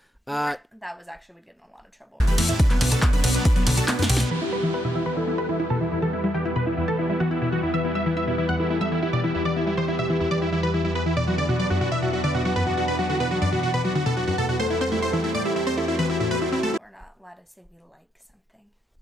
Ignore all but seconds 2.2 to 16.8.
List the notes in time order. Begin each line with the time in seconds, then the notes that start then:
Already playing: G3 A3 C4
2.27 E3 G4 B4 B5, closed hi-hat
2.38 E2 A3 E4 E5, open hi-hat, ride
2.49 A2 E4 E5, closed hi-hat
2.60 F#3 B3 D4 B4 B5, kick, closed hi-hat
2.70 F#3 B3 B4, clap, closed hi-hat
2.81 B1 D3 B3 B4, open hi-hat, ride
2.92 B2 F#4 A4 A5, closed hi-hat
3.02 B3 B4, kick, clap, closed hi-hat
3.13 F#2 D4 B4 B5, closed hi-hat
3.24 B1 B2 B3 B4, open hi-hat, ride
3.35 B2 B3 B4, closed hi-hat
3.45 B2 D4 B4 B5, kick, closed hi-hat
3.56 F#3 B3 B4, closed hi-hat
3.67 B1 D3 B3 B4, open hi-hat, ride
3.77 B2 F#4 A4 A5, closed hi-hat
3.88 B3 B4, snare, clap, closed hi-hat
3.99 F#2 B3 B4, snare, closed hi-hat
4.10 B1 B2 B3 G4 G5, open hi-hat, ride
4.17 B2 B3 B4, snare, closed hi-hat
4.31 E2 E3 G3 B3 G4 B4 B5
4.42 B3 E4 E5
4.52 G3 B4 B5
4.63 E3 E4 E5
4.74 E4 B4 B5
4.85 B2 E4 E5
4.95 E3 E4 E5
5.06 E2 B4 B5
5.17 E3 E4 A4 E5
5.27 B3 E4 E5
5.38 G3 B4 B5
5.49 E3 E4 E5
5.59 E4 B4 E5
5.70 B2 A4 A5
5.81 E3 E4 E5
5.92 E2 E4 E5
6.02 E3 A4 A5
6.13 B3 E4 E5
6.24 G3 E4 E5
6.34 E3 G4 G5
6.45 E4 E5
6.56 B2 B4 B5
6.66 E3 E4 E5
6.77 E2 E4 E5
6.88 E3 A4 A5
6.99 B3 E4 E5
7.09 G3 E4 E5
7.20 E3 F#4 F#5
7.31 E4 E5
7.42 B2 E4 E5
7.52 E3 F#4 F#5
7.63 E2 E4 E5
7.74 E3 B4 E5 E6
7.84 B3 E4 E5
7.95 G3 E5 E6
8.06 E3 E4 E5
8.17 E4 E5 E6
8.27 B2 E4 E5
8.38 E3 E4 E5
8.49 E2 F#5 F#6
8.60 E3 E4 A4 E5
8.70 B3 E4 E5
8.81 G3 E5 E6
8.92 E3 E4 E5
9.02 E4 G4 E5
9.13 B2 D5 D6
9.24 E3 E4 E5
9.34 E2 E4 E5
9.45 E3 D5 D6
9.56 B3 E4 E5
9.67 G3 E4 E5
9.77 E3 C5 C6
9.88 E4 E5
9.99 B2 E5 E6
10.10 E3 E4 E5
10.20 E2 E4 E5
10.31 E3 D5 D6
10.42 B3 E4 E5
10.52 E3 E4 E5
10.63 E3 B4 B5
10.74 E3 E4 E5
10.85 G3 E4 E5
10.95 B3 B4 B5
11.06 E3 E4 E5
11.17 B2 B3 D4 D5 D6
11.27 F#3 F#4 F#5
11.38 D3 D5 D6
11.49 B2 F#4 F#5
11.59 F#3 D5 D6
11.70 F#2 F#4 F#5
11.81 B2 F#4 F#5
11.92 B2 E5 E6
12.02 B2 F#4 E5 F#5
12.13 F#3 F#4 F#5
12.24 D3 D5 D6
12.34 B2 F#4 F#5
12.45 F#3 F#4 F#5
12.56 F#2 B4 B5
12.67 B2 F#4 F#5
12.77 B2 F#4 F#5
12.88 B2 B4 B5
12.99 F#3 F#4 F#5
13.09 D3 F#4 F#5
13.20 B2 B4 B5
13.31 F#3 F#4 F#5
13.42 F#2 D5 D6
13.52 B2 F#4 F#5
13.63 B2 F#4 F#5
13.74 B2 B4 B5
13.84 F#3 F#4 F#5
13.95 D3 F#4 F#5
14.06 B2 A4 A5
14.17 F#3 F#4 F#5
14.27 F#2 F#4 F#5
14.38 B2 A4 A5
14.49 B2 F#4 F#5
14.59 E2 G3 A3 C4 A4 C5 C6
14.70 E4 E5
14.81 C4 C5 C6
14.92 A3 E4 E5
15.02 E4 C5 C6
15.13 E3 E4 E5
15.24 A3 E4 E5
15.35 A2 D5 D6
15.45 A3 E4 G4 E5
15.56 E4 E5
15.67 C4 C5 C6
15.77 A3 E4 E5
15.88 E4 F#4 E5
15.99 E3 B4 B5
16.09 A3 E4 E5
16.20 A2 E4 E5
16.31 A3 B4 B5
16.42 E4 E5
16.52 C4 E4 E5
16.63 A3 A4 A5
16.74 E4 E5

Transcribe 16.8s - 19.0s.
We're not allowed to say we like something.